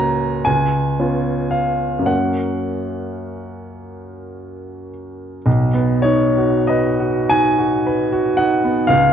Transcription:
0.00 0.46 C#2 medium
0.00 0.43 A#3 soft
0.00 0.43 C#4 soft
0.00 0.43 F#4 soft
0.00 0.45 G#5 medium
0.00 0.45 A#5 medium
0.45 0.97 C#2 soft
0.45 1.51 G#5 medium
0.99 2.04 B3 soft
0.99 2.04 C#4 soft
0.99 2.04 F4 soft
1.51 2.07 F5 medium
1.99 5.37 F#2 soft
2.05 5.40 A#3 soft
2.05 5.41 C#4 soft
2.05 5.41 F#4 soft
2.05 4.89 F#5 soft
5.46 8.85 B1 soft
5.74 6.24 B3 soft
6.02 6.56 D#4 soft
6.02 6.68 C#5 medium
6.37 6.89 F#4 soft
6.67 7.19 B4 soft
6.67 7.30 D#5 medium
7.00 7.48 F#4 soft
7.29 7.76 D#4 soft
7.29 8.38 G#5 medium
7.58 8.02 F#4 soft
7.87 8.28 B4 soft
8.12 8.53 F#4 soft
8.37 8.79 D#4 soft
8.37 8.88 F#5 medium
8.64 8.89 B3 soft
8.87 9.12 C#2 medium
8.87 9.12 F5 medium

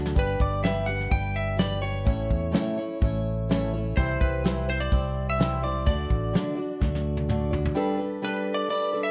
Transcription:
0.00 0.13 D2 medium
0.00 0.14 D4 soft
0.00 0.16 F#4 soft
0.00 0.16 A4 soft
0.06 snare medium
0.15 0.39 G1 medium
0.15 0.62 G3 medium
0.15 0.62 D4 medium
0.15 0.64 G4 medium
0.15 0.64 B4 medium
0.15 kick medium
0.15 closed hi-hat medium
0.19 0.40 B4 medium
0.40 1.08 G1 medium
0.40 0.63 D5 medium
0.40 kick medium
0.63 0.87 G3 medium
0.63 0.88 D4 medium
0.63 0.88 G4 medium
0.63 0.85 B4 medium
0.63 0.89 E5 medium
0.63 snare loud
0.63 closed hi-hat medium
0.86 1.11 D4 soft
0.86 1.12 G4 soft
0.86 1.11 B4 soft
0.86 1.09 F#5 medium
1.00 snare soft
1.10 2.07 G1 medium
1.10 1.56 G3 medium
1.10 1.56 D4 medium
1.10 1.58 G4 medium
1.10 1.59 B4 medium
1.10 1.36 G5 medium
1.10 kick loud
1.10 closed hi-hat medium
1.36 1.59 E5 medium
1.57 1.82 G3 medium
1.57 1.82 D4 medium
1.57 1.81 G4 medium
1.57 1.79 B4 medium
1.57 1.81 D5 medium
1.57 snare loud
1.57 closed hi-hat medium
1.81 2.06 D4 soft
1.81 2.06 G4 soft
1.81 2.06 B4 soft
1.81 3.21 C#5 medium
2.05 2.29 A1 medium
2.05 2.50 A2 medium
2.05 2.52 E3 medium
2.05 2.51 A3 medium
2.05 2.52 C#4 medium
2.05 2.53 E4 medium
2.05 2.53 C#5 medium
2.05 kick loud
2.05 closed hi-hat medium
2.31 2.53 E2 medium
2.31 kick medium
2.52 2.77 A2 medium
2.52 2.77 E3 medium
2.52 2.77 A3 medium
2.52 2.78 C#4 medium
2.52 2.78 E4 medium
2.52 2.76 C#5 medium
2.52 snare loud
2.52 closed hi-hat medium
2.77 3.00 A3 soft
2.77 3.01 C#4 soft
2.77 3.02 E4 medium
2.77 3.01 C#5 medium
3.01 3.93 A1 loud
3.01 3.49 A3 medium
3.01 3.50 C#4 medium
3.01 3.50 E4 medium
3.01 3.50 C#5 medium
3.01 kick loud
3.01 closed hi-hat medium
3.49 3.73 A2 medium
3.49 3.74 E3 medium
3.49 3.74 A3 medium
3.49 3.74 C#4 medium
3.49 3.73 E4 medium
3.49 3.72 C#5 medium
3.49 snare loud
3.49 closed hi-hat medium
3.73 3.97 A3 soft
3.73 3.97 C#4 soft
3.73 3.97 E4 medium
3.73 3.97 C#5 medium
3.96 4.19 C2 medium
3.96 4.43 C3 medium
3.96 4.43 E3 medium
3.96 4.43 G3 medium
3.96 4.44 C4 medium
3.96 4.45 E4 medium
3.96 4.21 C5 medium
3.96 4.45 C5 medium
3.96 kick loud
3.96 closed hi-hat medium
4.21 4.88 C2 medium
4.21 4.69 B4 medium
4.21 kick medium
4.44 4.68 C3 medium
4.44 4.68 E3 medium
4.44 4.68 G3 medium
4.44 4.68 C4 medium
4.44 4.68 E4 medium
4.44 4.67 C5 medium
4.44 snare loud
4.44 closed hi-hat medium
4.68 4.90 G3 soft
4.68 4.91 C4 soft
4.68 4.92 E4 soft
4.68 4.92 C5 soft
4.68 4.81 C5 medium
4.80 5.29 D5 medium
4.91 5.87 C2 medium
4.91 5.39 G3 medium
4.91 5.39 C4 medium
4.91 5.39 E4 medium
4.91 5.39 C5 medium
4.91 kick medium
4.91 closed hi-hat medium
5.30 5.63 E5 loud
5.38 5.62 C3 medium
5.38 5.63 E3 medium
5.38 5.63 G3 medium
5.38 5.63 C4 medium
5.38 5.62 E4 medium
5.38 5.61 C5 medium
5.38 snare loud
5.38 closed hi-hat medium
5.62 5.86 G3 soft
5.62 5.86 C4 soft
5.62 5.87 E4 soft
5.62 5.86 C5 medium
5.62 5.85 D5 medium
5.86 6.09 D2 medium
5.86 6.32 D3 medium
5.86 6.33 A3 medium
5.86 6.33 D4 medium
5.86 6.34 F#4 medium
5.86 6.77 D5 medium
5.86 6.35 D5 medium
5.86 kick loud
5.86 closed hi-hat medium
6.10 6.32 A1 medium
6.10 kick medium
6.33 6.57 D3 medium
6.33 6.58 A3 medium
6.33 6.57 D4 medium
6.33 6.55 F#4 medium
6.33 6.54 D5 medium
6.33 snare loud
6.33 closed hi-hat medium
6.55 6.81 D4 soft
6.55 6.81 F#4 soft
6.55 6.80 D5 medium
6.80 7.72 D2 loud
6.80 7.28 A3 medium
6.80 7.29 D4 medium
6.80 7.29 F#4 medium
6.80 7.30 D5 medium
6.80 kick loud
6.80 snare medium
6.95 snare medium
7.17 high tom medium
7.29 7.52 D3 medium
7.29 7.52 A3 medium
7.29 7.53 D4 medium
7.29 7.51 F#4 medium
7.29 7.50 D5 medium
7.29 mid tom medium
7.51 7.74 D4 soft
7.51 7.76 F#4 medium
7.51 7.75 D5 medium
7.51 floor tom medium
7.65 floor tom medium
7.75 7.99 G3 loud
7.75 9.11 G3 medium
7.75 7.99 D4 loud
7.75 9.11 D4 medium
7.75 9.11 A4 medium
7.75 7.98 A4 medium
7.75 9.11 B4 medium
7.75 7.96 B4 loud
7.97 8.22 D4 soft
7.97 8.22 A4 medium
7.97 8.22 B4 medium
8.22 8.68 G3 medium
8.22 8.68 D4 medium
8.22 8.69 A4 medium
8.22 8.71 B4 medium
8.22 8.53 B4 medium
8.54 8.69 D5 medium
8.68 8.93 G3 medium
8.68 8.93 D4 medium
8.68 8.93 A4 medium
8.68 8.92 B4 medium
8.68 9.03 D5 loud
8.93 9.11 D4 soft
8.93 9.11 A4 medium
8.93 9.11 B4 medium
9.03 9.11 E5 medium

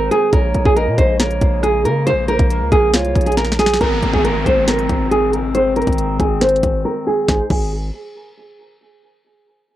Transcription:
0.00 0.29 D#3 medium
0.00 3.64 G#3 medium
0.00 0.29 C4 medium
0.00 0.29 C5 loud
0.11 0.30 G#4 medium
0.11 closed hi-hat medium
0.33 0.54 A#1 loud
0.33 3.64 C#3 medium
0.33 3.64 A#3 medium
0.33 0.64 A#4 loud
0.33 0.74 C#5 loud
0.33 kick loud
0.33 closed hi-hat medium
0.54 0.65 A#1 loud
0.54 closed hi-hat medium
0.65 0.89 A#1 loud
0.65 0.75 G#4 medium
0.65 kick loud
0.76 0.95 A#4 medium
0.76 1.17 D#5 medium
0.76 closed hi-hat medium
0.87 0.98 A#2 loud
0.98 1.40 A#1 loud
0.98 1.17 C5 medium
0.98 kick loud
0.98 closed hi-hat medium
1.20 1.61 A#4 medium
1.20 1.61 C#5 loud
1.20 snare loud
1.20 closed hi-hat medium
1.31 closed hi-hat medium
1.41 1.87 A#1 loud
1.41 kick medium
1.41 closed hi-hat medium
1.63 1.82 G#4 medium
1.63 cross-stick medium
1.63 closed hi-hat medium
1.85 2.14 C#3 loud
1.85 2.03 A#4 medium
1.85 closed hi-hat medium
2.07 2.25 C5 loud
2.07 2.48 C5 loud
2.07 closed hi-hat medium
2.12 2.38 A#1 loud
2.28 2.69 A#4 medium
2.28 closed hi-hat soft
2.28 open hi-hat medium
2.39 2.63 A#1 loud
2.39 kick loud
2.39 closed hi-hat medium
2.50 2.91 A#4 medium
2.50 closed hi-hat medium
2.61 2.72 C#2 loud
2.72 2.95 A#1 loud
2.72 2.90 G#4 medium
2.72 kick loud
2.72 closed hi-hat medium
2.94 3.14 C2 loud
2.94 3.24 F4 medium
2.94 3.35 C#5 loud
2.94 snare loud
2.94 closed hi-hat medium
3.05 closed hi-hat medium
3.16 3.78 A#1 loud
3.16 kick medium
3.16 closed hi-hat medium
3.21 closed hi-hat medium
3.26 3.36 G#4 medium
3.26 closed hi-hat medium
3.32 closed hi-hat medium
3.37 3.56 A#4 medium
3.37 snare medium
3.37 closed hi-hat medium
3.45 snare medium
3.52 snare medium
3.59 3.77 G#4 medium
3.59 snare medium
3.59 closed hi-hat medium
3.66 snare loud
3.74 snare loud
3.81 4.02 G#1 loud
3.81 7.25 D#3 medium
3.81 7.25 G#3 medium
3.81 7.25 C4 medium
3.81 4.11 A#4 medium
3.81 kick loud
3.81 closed hi-hat medium
3.81 downlifter medium
4.02 4.13 G#1 loud
4.02 closed hi-hat medium
4.13 4.45 G#1 loud
4.13 4.23 G#4 medium
4.13 kick loud
4.24 4.43 A#4 medium
4.24 closed hi-hat medium
4.46 4.88 G#1 loud
4.46 4.64 C5 medium
4.46 kick loud
4.46 closed hi-hat medium
4.68 5.08 A#4 medium
4.68 snare loud
4.68 closed hi-hat medium
4.79 closed hi-hat medium
4.89 5.83 G#1 loud
4.89 kick medium
4.89 closed hi-hat medium
5.11 5.30 G#4 medium
5.11 closed hi-hat medium
5.33 5.51 A#4 medium
5.33 closed hi-hat medium
5.55 5.73 C5 loud
5.55 closed hi-hat medium
5.76 6.17 A#4 medium
5.76 closed hi-hat soft
5.76 open hi-hat medium
5.82 closed hi-hat soft
5.87 6.19 G#1 loud
5.87 kick loud
5.87 closed hi-hat medium
5.93 closed hi-hat medium
5.98 closed hi-hat medium
6.20 6.62 G#1 loud
6.20 6.38 G#4 medium
6.20 kick loud
6.20 closed hi-hat medium
6.41 6.82 C5 medium
6.41 snare loud
6.41 closed hi-hat soft
6.49 closed hi-hat medium
6.56 closed hi-hat medium
6.63 6.84 G#1 loud
6.63 kick medium
6.63 closed hi-hat medium
6.85 7.03 A#4 medium
7.07 7.25 G#4 medium
7.28 7.41 G#1 loud
7.28 7.49 G#3 medium
7.28 7.49 D#4 medium
7.28 7.41 G#4 medium
7.28 7.49 C5 medium
7.28 kick loud
7.28 snare medium
7.50 7.91 G#1 loud
7.50 7.70 G#4 medium
7.50 kick loud
7.50 crash medium

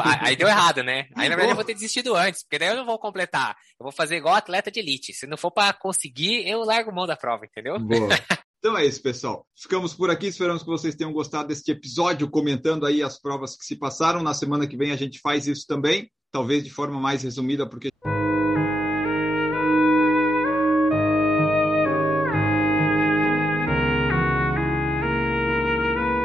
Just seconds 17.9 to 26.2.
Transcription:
18.05 20.90 G#1 soft
18.05 18.57 B4 soft
18.55 20.94 D#3 soft
18.55 19.06 G#4 soft
19.05 19.98 G#4 soft
19.05 19.54 A#4 soft
19.52 20.45 D#4 soft
19.52 20.46 B4 medium
19.99 20.95 G#4 soft
20.45 23.70 D#4 soft
20.45 20.90 C#5 soft
20.91 22.31 G#1 soft
20.91 21.87 D#5 medium
21.38 22.35 D#3 soft
21.85 22.36 C#4 soft
21.85 22.36 G4 soft
21.85 22.33 C#5 medium
22.32 23.70 G#1 soft
22.32 23.66 G#4 medium
22.79 23.70 D#3 soft
23.23 23.70 B3 soft
23.23 23.70 G#4 soft
23.67 26.25 C#2 soft
23.67 24.12 A#4 medium
24.10 26.25 E3 soft
24.10 24.58 F#4 soft
24.56 25.48 E4 soft
24.56 25.04 G#4 soft
25.02 25.97 A#3 soft
25.02 25.97 A#4 medium
25.49 26.25 E4 soft
25.96 26.25 A#3 soft
25.96 26.25 B4 soft

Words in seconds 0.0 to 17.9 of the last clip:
aí deu errado, né? Aí, na verdade, eu vou ter desistido antes, porque daí eu não vou completar. Eu vou fazer igual atleta de elite. Se não for para conseguir, eu largo mão da prova, entendeu? Boa. Então é isso, pessoal. Ficamos por aqui. Esperamos que vocês tenham gostado deste episódio, comentando aí as provas que se passaram. Na semana que vem a gente faz isso também, talvez de forma mais resumida, porque